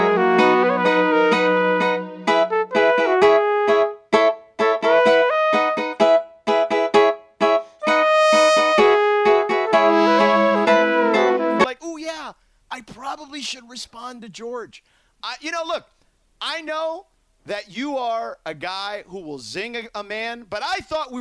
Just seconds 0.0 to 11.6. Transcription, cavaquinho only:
0.38 D#4 B4 D#5 F#5
0.85 D#4 B4 D#5 F#5
1.31 D#4 B4 D#5 F#5
1.80 D#4 B4 D#5 F#5
2.27 E4 G#4 B4 E5
2.75 E4 G#4 B4 E5
2.98 E4 G#4 B4 E5
3.22 E4 G#4 C#5 E5
3.67 E4 G#4 C#5 E5
4.13 E4 A4 C#5 E5
4.59 E4 A4 C#5 E5
4.82 E4 A4 C#5 E5
5.05 E4 B4 E5 F#5
5.53 D#4 B4 D#5 F#5
5.77 D#4 B4 D#5 F#5
6.00 E4 G#4 B4 E5
6.47 E4 G#4 B4 E5
6.70 E4 G#4 B4 E5
6.94 E4 G#4 C#5 E5
7.41 E4 G#4 C#5 E5
7.87 D#4 B4 D#5 F#5
8.32 D#4 B4 D#5 F#5
8.56 D#4 B4 D#5 F#5
8.78 F#4 G#4 B4 E5
9.25 F#4 G#4 B4 E5
9.49 F#4 G#4 B4 E5
9.73 E4 G#4 C#5 E5
10.19 E4 G#4 C#5 E5
10.67 C5 E5 A5 B5
11.14 C5 E5 A5 B5
11.60 F#4 A4 C#5

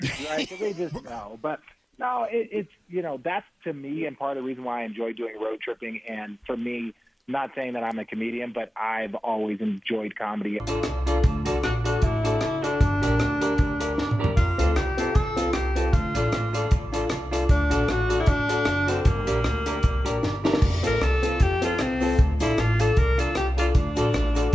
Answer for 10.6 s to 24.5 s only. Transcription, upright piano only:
10.68 D4 F4 A4
11.07 D4 F4 A4
11.46 D4 F#4 A4
11.85 D4 F#4 A4
12.24 D4 F#4 A4
12.63 D4 F#4 A4
13.02 D4 G4 A#4
13.41 D4 G4 A#4
13.80 D4 G4 A#4
14.18 D4 G4 A#4
14.58 C4 F4 A4
14.97 C4 F4 A4
15.36 C4 F4 A4
15.76 C4 F4 A4
16.15 D4 F4 A4
16.53 D4 F4 A4
16.92 D4 F4 A4
17.32 D4 F4 A4
17.70 D4 F#4 A4
18.09 D4 F#4 A4
18.49 D4 F#4 A4
18.88 D4 F#4 A4
19.27 D4 G4 A#4
19.66 D4 G4 A#4
20.05 D4 G4 A#4
20.44 D4 G4 A#4
20.83 C4 F4 A4
21.23 C4 F4 A4
21.62 C4 F4 A4
22.01 C4 F4 A4
22.40 D4 F4 A4
22.79 D4 F4 A4
23.18 D4 F4 A4
23.57 D4 F4 A4
23.95 D4 F#4 A4
24.35 D4 F#4 A4

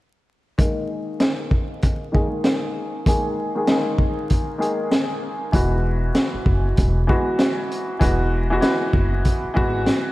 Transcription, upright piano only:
0.58 D#3 G#3 A#3 G#4
2.12 D#3 G#3 A#3 G#4
3.06 D#3 G#3 A#3 G#4
3.55 D#3 G#3 A#3 G#4
3.68 D#3 G#3 A#3 G#4
4.58 D#3 G#3 A#3 G#4
5.52 E3 G#3 B3 F#4
7.07 E3 G#3 B3 F#4
7.99 E3 G#3 B3 F#4
8.50 E3 G#3 B3 F#4
8.61 E3 G#3 B3 F#4
9.54 E3 G#3 B3 F#4

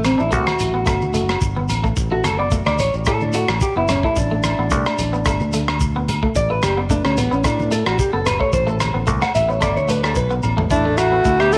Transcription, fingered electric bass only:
Already playing: A1
0.20 A1
0.32 C2
0.60 A1
0.87 G1
1.03 D2
1.15 F#1
1.42 G1
1.70 A1
1.97 A1
2.24 F#1
2.67 D2
2.80 A1
2.94 A1
3.07 A2
3.49 A1
3.76 F#1
4.17 A1
4.59 A1
4.71 C2
5.00 A1
5.26 G1
5.41 D2
6.36 A1
6.64 F#1
7.05 D2
7.18 A1
7.33 A1
7.44 A2
7.87 A1
8.14 F#1
8.53 A1
8.95 A1
9.07 C2
9.35 A1
9.62 G1
9.77 D2
10.16 B1
10.44 A1
10.70 A1
11.25 D2

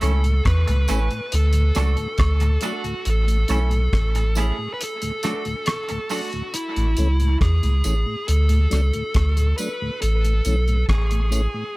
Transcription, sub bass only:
0.02 C#2
0.46 E2
0.69 C#2
0.90 A1
1.33 D2
1.77 C#2
2.19 D2
3.06 A1
3.50 B1
3.93 A1
6.77 A1
6.98 C#2
7.41 E2
7.64 C#2
7.86 A1
8.29 D2
8.72 C#2
9.15 D2
10.03 A1
10.46 B1
10.89 A1

